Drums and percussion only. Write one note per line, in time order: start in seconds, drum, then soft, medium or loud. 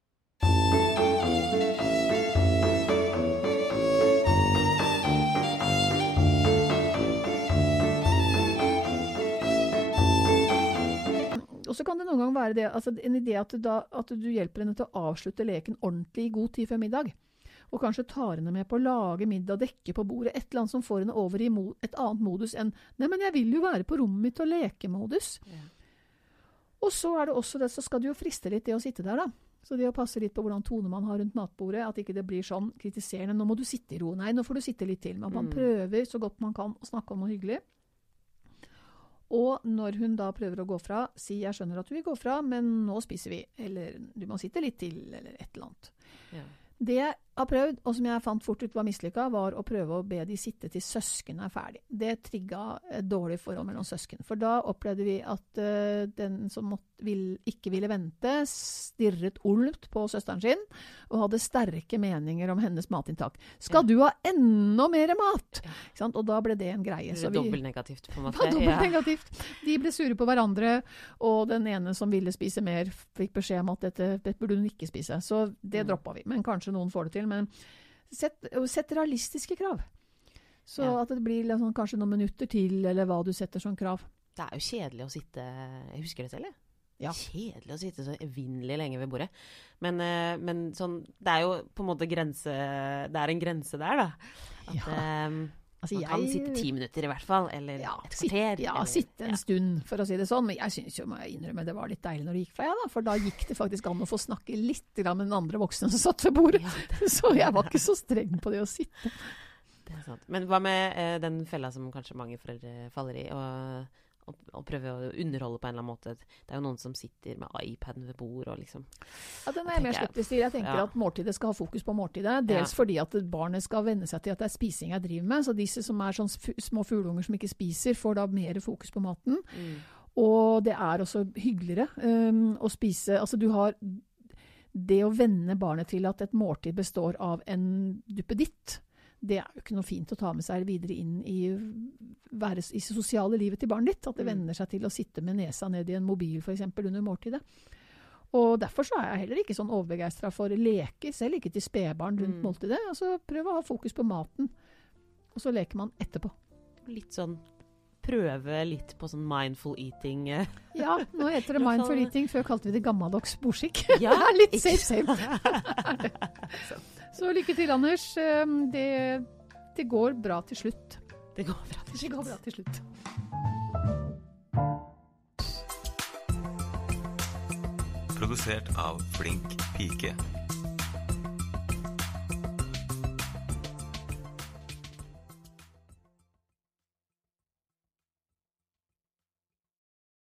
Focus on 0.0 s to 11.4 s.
0.43 darbuka dum medium
0.57 darbuka tek soft
0.72 darbuka tek medium
0.97 darbuka tek medium
1.23 darbuka tek medium
1.79 darbuka tek medium
2.09 darbuka tek medium
2.22 darbuka tek soft
2.35 darbuka dum medium
2.49 darbuka tek soft
2.63 darbuka tek medium
2.88 darbuka tek medium
3.13 darbuka tek medium
3.44 darbuka tek medium
3.70 darbuka tek medium
4.01 darbuka tek medium
4.15 darbuka tek soft
4.27 darbuka dum medium
4.40 darbuka tek soft
4.55 darbuka tek medium
4.79 darbuka tek medium
5.05 darbuka tek medium
5.35 darbuka tek medium
5.60 darbuka tek medium
5.91 darbuka tek medium
6.04 darbuka tek soft
6.17 darbuka dum medium
6.31 darbuka tek soft
6.45 darbuka tek medium
6.58 darbuka tek soft
6.70 darbuka tek medium
6.82 darbuka tek soft
6.94 darbuka tek medium
7.10 darbuka tek soft
7.24 darbuka tek medium
7.49 darbuka tek medium
7.49 darbuka dum medium
7.65 darbuka tek soft
7.80 darbuka tek medium
7.93 darbuka tek soft
8.05 darbuka dum medium
8.20 darbuka tek soft
8.34 darbuka tek medium
8.59 darbuka tek medium
8.85 darbuka tek medium
9.15 darbuka tek medium
9.42 darbuka tek medium
9.73 darbuka tek medium
9.85 darbuka tek soft
9.98 darbuka dum medium
10.12 darbuka tek soft
10.25 darbuka tek medium
10.50 darbuka tek medium
10.75 darbuka tek medium
11.06 darbuka tek medium
11.32 darbuka tek medium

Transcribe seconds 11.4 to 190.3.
og så kan det noen gang være det, altså en idé at du, da, at du hjelper henne til å avslutte leken ordentlig i god tid før middag. Og kanskje tar henne med på å lage middag, dekke på bordet, et eller annet som får henne over i et annet modus enn 'nei, men jeg vil jo være på rommet mitt og leke'-modus. Ja. Og så er det også det, så skal det jo friste litt det å sitte der, da. Så det å passe litt på hvordan tone man har rundt matbordet, at ikke det blir sånn kritiserende 'nå må du sitte i ro', nei, nå får du sitte litt til. Men man Mm. prøver så godt man kan å snakke om noe hyggelig. Og når hun da prøver å gå fra, si 'jeg skjønner at du vil gå fra, men nå spiser vi', eller 'du må sitte litt til', eller et eller annet. Ja. Det har prøvd, og som jeg fant fort ut var mislykka, var å prøve å be de sitte til søsknene er ferdig. Det trigga et dårlig forhold mellom søsken. For da opplevde vi at uh, den som måtte, vil, ikke ville vente, stirret olmt på søsteren sin og hadde sterke meninger om hennes matinntak. Skal Ja. du ha enda mer mat? Ja. Og da ble det en greie. Det dobbeltnegativt, på en måte. var dobbelt negativt. De ble sure på hverandre, og den ene som ville spise mer, fikk beskjed om at dette burde hun ikke spise. Så det Mm. droppa vi. Men kanskje noen får det til. Men sett, sett realistiske krav. Så Ja. at det blir liksom kanskje noen minutter til, eller hva du setter som krav. Det er jo kjedelig å sitte Jeg husker det selv, jeg. Ja. Kjedelig å sitte så evinnelig lenge ved bordet. Men, eh, men sånn Det er jo på en måte grense Det er en grense der, da. At Ja. Altså, man kan sitte ti minutter i hvert fall. Eller Ja, et kvarter. ja, eller, sitte en ja. stund, for å si det sånn. Men jeg syns jo, må jeg innrømme, det var litt deilig når det gikk fra, jeg, da. For da gikk det faktisk an å få snakke litt grann med den andre voksne som satt ved bordet. Ja, Så jeg var ikke så streng på det å sitte. Det sant. Men hva med eh, den fella som kanskje mange foreldre faller i, og, og, og prøve å underholde på en eller annen måte? Det er jo noen som sitter med iPaden ved bord og liksom Ja, den er Jeg mer skeptisk til. Jeg tenker Ja. at måltidet skal ha fokus på måltidet. Dels Ja. fordi at barnet skal venne seg til at det er spising jeg driver med. Så disse som er sånn små fugleunger som ikke spiser, får da mer fokus på maten. Og det er også hyggeligere um, å spise Altså du har Det å venne barnet til at et måltid består av en duppeditt, det er jo ikke noe fint å ta med seg videre inn i, være, i sosiale livet til barnet ditt. At det Mm. venner seg til å sitte med nesa ned i en mobil f.eks. under måltidet. Og derfor så er jeg heller ikke sånn overbegeistra for leker, selv ikke til spedbarn rundt Mm. måltidet. Altså prøv å ha fokus på maten, og så leker man etterpå. Litt sånn Prøve litt på sånn mindful eating. eh. Ja, nå heter det mindful eating, før kalte vi det gammeldags bordskikk. Ja, det er litt safe, safe. Så lykke til, Anders. Um, Det, det går bra til slutt. Det går bra til Det går slutt. bra til slutt. Produsert av Flink pike.